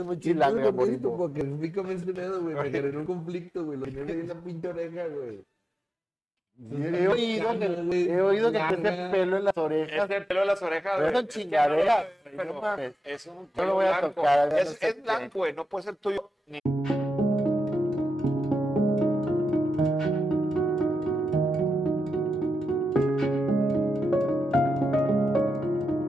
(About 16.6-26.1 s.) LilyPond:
\new Staff \with { instrumentName = "Felt piano" } { \time 4/4 \key des \mixolydian \tempo 4 = 76 << { r1 | r1 | aes'4. des''8 f''8 ees''8 des''4 | } \\ { \tuplet 3/2 { des8 des'8 aes8 ees'8 f'8 ees'8 des8 des'8 aes8 ees'8 f'8 ees'8 } | \tuplet 3/2 { ees8 ges8 ees'8 ges'8 ees'8 ges'8 ees8 ges8 ees'8 ges'8 ees'8 ges'8 } | \tuplet 3/2 { des8 des'8 aes8 ees'8 f'8 ees'8 des8 des'8 aes8 ees'8 f'8 ees'8 } | } >> }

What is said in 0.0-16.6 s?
muy, Chilango, gamborimbo. porque explícame ese pedo, güey. Me generó un conflicto, güey. Lo tenía en la pinche oreja, güey. He oído que, he oído que pelo en las orejas. Es el pelo de las orejas. Pero Es mames. Es un No pelo lo voy a blanco. tocar, ya no Es, sé es blanco, güey. No puede ser tuyo ni